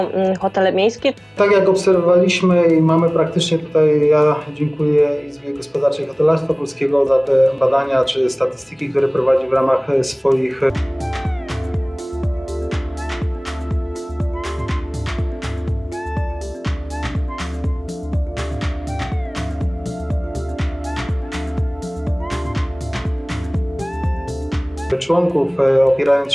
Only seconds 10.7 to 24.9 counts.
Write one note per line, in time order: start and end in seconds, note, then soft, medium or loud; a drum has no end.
10.70 16.62 F4 medium
10.70 16.62 A4 medium
10.70 16.62 E5 medium
10.75 11.15 D2 loud
10.75 10.88 D4 medium
10.75 kick loud
10.75 clap medium
10.75 cabasa soft
11.00 11.50 G5 loud
11.00 mid tom medium
11.00 open hi-hat medium
11.00 cabasa medium
11.14 11.22 A1 loud
11.14 clap loud
11.14 cabasa medium
11.25 11.32 A4 medium
11.25 kick loud
11.25 cabasa soft
11.39 11.49 C4 medium
11.49 11.82 D2 medium
11.49 clap medium
11.49 mid tom loud
11.49 open hi-hat medium
11.49 cabasa medium
11.63 11.74 C4 medium
11.63 cabasa medium
11.74 11.87 A4 medium
11.74 kick loud
11.74 cabasa soft
11.88 11.96 D2 loud
11.99 12.11 F4 loud
11.99 open hi-hat medium
11.99 cabasa medium
12.12 12.44 D2 medium
12.12 cabasa soft
12.23 12.36 D5 loud
12.23 kick loud
12.23 cabasa soft
12.37 12.47 F4 medium
12.48 12.67 D2 loud
12.48 12.60 G4 medium
12.48 open hi-hat medium
12.48 cabasa medium
12.61 12.71 C4 medium
12.61 cabasa medium
12.72 13.12 D2 loud
12.72 12.85 D4 medium
12.72 kick loud
12.72 clap medium
12.72 cabasa soft
12.97 13.11 A5 loud
12.97 open hi-hat medium
12.97 cabasa medium
13.11 13.19 A1 loud
13.11 clap medium
13.11 cabasa medium
13.22 13.29 A4 medium
13.22 kick loud
13.22 cabasa soft
13.35 13.46 C4 medium
13.46 13.79 D2 medium
13.46 clap medium
13.46 open hi-hat loud
13.46 cabasa medium
13.60 13.70 C4 medium
13.60 cabasa medium
13.71 13.84 A4 medium
13.71 kick loud
13.71 cabasa soft
13.84 13.93 D2 loud
13.95 14.08 F4 loud
13.95 open hi-hat medium
13.95 cabasa medium
14.09 14.40 D2 medium
14.09 cabasa medium
14.20 14.33 D5 loud
14.20 kick loud
14.20 cabasa soft
14.33 14.44 F4 medium
14.33 14.56 C6 medium
14.44 14.64 D2 loud
14.44 14.57 G4 medium
14.44 clap medium
14.44 open hi-hat medium
14.44 cabasa medium
14.58 14.68 C4 medium
14.58 14.65 C6 medium
14.58 mid tom medium
14.58 cabasa medium
14.69 15.09 D2 loud
14.69 14.82 D4 medium
14.69 14.78 C6 medium
14.69 kick loud
14.69 clap medium
14.69 cabasa soft
14.94 mid tom medium
14.94 open hi-hat loud
14.94 cabasa medium
15.07 15.16 A1 loud
15.07 kick medium
15.07 clap loud
15.07 cabasa medium
15.18 15.26 A4 medium
15.18 kick loud
15.18 cabasa soft
15.32 15.42 C4 medium
15.43 15.76 D2 medium
15.43 clap medium
15.43 mid tom loud
15.43 open hi-hat loud
15.43 cabasa medium
15.56 15.67 C4 medium
15.56 cabasa medium
15.67 15.80 A4 medium
15.67 kick loud
15.67 mid tom medium
15.67 cabasa soft
15.81 15.89 D2 loud
15.92 16.04 F4 loud
15.92 16.41 A5 loud
15.92 open hi-hat medium
15.92 cabasa medium
16.05 16.43 D2 medium
16.05 cabasa soft
16.17 16.30 D5 loud
16.17 kick loud
16.17 cabasa soft
16.30 16.41 F4 medium
16.41 16.51 C2 medium
16.41 16.54 G4 medium
16.41 open hi-hat medium
16.41 cabasa medium
16.55 16.65 C4 medium
16.55 cabasa medium
16.65 17.06 D2 loud
16.65 24.49 D4 medium
16.65 16.79 D4 medium
16.65 24.92 A4 medium
16.65 24.49 E5 medium
16.65 24.49 F5 loud
16.65 kick loud
16.65 clap medium
16.65 low conga medium
16.65 cabasa soft
16.90 17.04 A5 medium
16.90 open hi-hat loud
16.90 cabasa medium
17.04 17.12 A1 loud
17.04 clap loud
17.04 low conga loud
17.04 cabasa medium
17.15 17.22 A4 medium
17.15 kick loud
17.15 cabasa soft
17.28 17.39 C4 medium
17.28 17.40 C6 loud
17.40 17.72 D2 medium
17.40 clap medium
17.40 open hi-hat loud
17.40 high conga medium
17.40 cabasa medium
17.53 17.64 C4 medium
17.53 cabasa medium
17.64 17.77 A4 medium
17.64 kick loud
17.64 low conga medium
17.64 cabasa soft
17.78 17.86 D2 loud
17.88 18.02 A4 medium
17.88 open hi-hat loud
17.88 high conga medium
17.88 cabasa medium
18.02 18.34 D2 medium
18.02 cabasa medium
18.12 18.26 D5 loud
18.12 kick loud
18.12 high conga medium
18.12 cabasa soft
18.27 18.37 F4 medium
18.37 18.57 D2 loud
18.37 18.50 G4 medium
18.37 clap medium
18.37 open hi-hat medium
18.37 low conga loud
18.37 cabasa medium
18.51 18.62 C4 medium
18.51 mid tom medium
18.51 cabasa medium
18.62 19.02 D2 loud
18.62 kick loud
18.62 clap loud
18.62 low conga loud
18.62 cabasa soft
18.87 19.36 G5 loud
18.87 mid tom medium
18.87 open hi-hat medium
18.87 cabasa medium
19.00 19.09 A1 loud
19.00 clap loud
19.00 low conga loud
19.00 cabasa medium
19.12 19.19 A4 medium
19.12 kick loud
19.12 cabasa soft
19.25 19.36 C4 medium
19.36 19.69 D2 medium
19.36 clap medium
19.36 mid tom medium
19.36 open hi-hat medium
19.36 high conga medium
19.36 cabasa loud
19.50 19.61 C4 medium
19.50 cabasa medium
19.60 19.74 A4 medium
19.60 kick loud
19.60 high conga loud
19.60 cabasa soft
19.75 19.83 D2 loud
19.85 19.98 A4 medium
19.85 open hi-hat medium
19.85 high conga loud
19.85 low conga loud
19.85 cabasa loud
19.99 20.30 D2 medium
19.99 cabasa medium
20.10 20.23 D5 loud
20.10 kick loud
20.10 high conga medium
20.10 cabasa soft
20.24 20.34 F4 medium
20.35 20.54 D2 loud
20.35 20.47 G4 medium
20.35 open hi-hat medium
20.35 low conga medium
20.35 cabasa loud
20.48 20.58 C4 medium
20.48 cabasa medium
20.59 20.99 D2 loud
20.59 20.72 D4 medium
20.59 kick loud
20.59 clap medium
20.59 low conga medium
20.59 cabasa soft
20.84 20.98 A5 loud
20.84 open hi-hat medium
20.84 cabasa loud
20.97 21.06 A1 loud
20.97 clap loud
20.97 low conga medium
20.97 cabasa medium
21.08 21.16 A4 medium
21.08 kick loud
21.08 cabasa soft
21.22 21.33 C4 medium
21.33 21.66 D2 medium
21.33 clap medium
21.33 open hi-hat medium
21.33 high conga medium
21.33 cabasa loud
21.46 21.57 C4 medium
21.46 cabasa medium
21.57 21.71 A4 medium
21.57 kick loud
21.57 low conga loud
21.57 cabasa soft
21.72 21.80 D2 loud
21.82 21.95 A4 medium
21.82 open hi-hat medium
21.82 high conga medium
21.82 cabasa loud
21.96 22.27 D2 medium
21.96 cabasa medium
22.07 22.20 D5 loud
22.07 kick loud
22.07 high conga medium
22.07 cabasa soft
22.20 22.31 F4 medium
22.20 22.42 C6 medium
22.31 22.51 D2 loud
22.31 22.44 G4 medium
22.31 clap medium
22.31 open hi-hat medium
22.31 low conga loud
22.31 cabasa loud
22.45 22.55 C4 medium
22.45 22.52 C6 medium
22.45 mid tom medium
22.45 cabasa medium
22.56 22.96 D2 medium
22.56 22.69 D4 medium
22.56 22.65 C6 medium
22.56 kick loud
22.56 clap medium
22.56 low conga medium
22.56 cabasa soft
22.81 mid tom medium
22.81 open hi-hat medium
22.81 cabasa loud
22.94 23.03 A1 loud
22.94 clap loud
22.94 low conga loud
22.94 cabasa medium
23.05 23.12 A4 medium
23.05 kick loud
23.05 cabasa soft
23.18 23.29 C4 medium
23.29 23.63 D2 medium
23.29 clap medium
23.29 mid tom medium
23.29 open hi-hat medium
23.29 high conga medium
23.29 cabasa loud
23.43 23.54 C4 medium
23.43 cabasa medium
23.54 23.67 A4 medium
23.54 kick loud
23.54 high conga loud
23.54 cabasa soft
23.68 23.76 D2 loud
23.79 23.92 G4 loud
23.79 24.28 A5 loud
23.79 open hi-hat medium
23.79 high conga medium
23.79 low conga medium
23.79 cabasa loud
23.93 24.24 D2 medium
23.93 cabasa medium
24.03 24.16 C5 medium
24.03 kick loud
24.03 high conga medium
24.03 cabasa soft
24.17 24.27 C4 medium
24.28 24.47 D2 loud
24.28 24.35 A4 loud
24.28 open hi-hat medium
24.28 low conga loud
24.28 cabasa loud
24.41 24.51 D4 medium
24.41 cabasa medium
24.52 24.92 D2 loud
24.52 24.66 D4 medium
24.52 24.92 F4 medium
24.52 24.92 E5 medium
24.52 kick loud
24.52 clap medium
24.52 low conga medium
24.52 cabasa soft
24.77 24.91 A5 medium
24.77 open hi-hat medium
24.77 cabasa loud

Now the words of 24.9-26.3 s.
członków, e, opierając